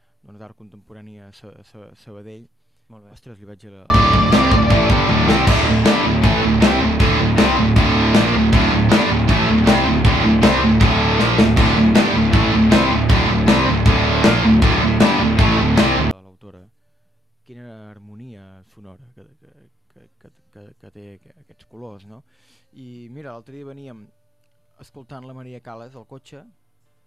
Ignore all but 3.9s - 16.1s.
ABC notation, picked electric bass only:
X:1
M:4/4
L:1/8
Q:1/4=157
K:Cmix
V:1 name="Picked electric bass" clef=bass
D,,, D,,, C,, D,,, A,,, G,,, D,,, C,, | D,,, D,,, G,,, D,,, A,,, D,,, C,, D,,, | D,,, D,,, C,, D,,, D,,,2 B,,, D,,, | D,,, D,,, G,,, D,,, A,,, D,,, C,, D,,, |
D,,, D,,, C,, D,,, D,,,2 B,,, D,,, | D,,, D,,, G,,, D,,, A,,, D,,, C,, D,,, | D,,, D,,, C,, D,,, D,,,2 B,,, D,,, | D,,, D,,, G,,, D,,, A,,, D,,, C,, D,,, |]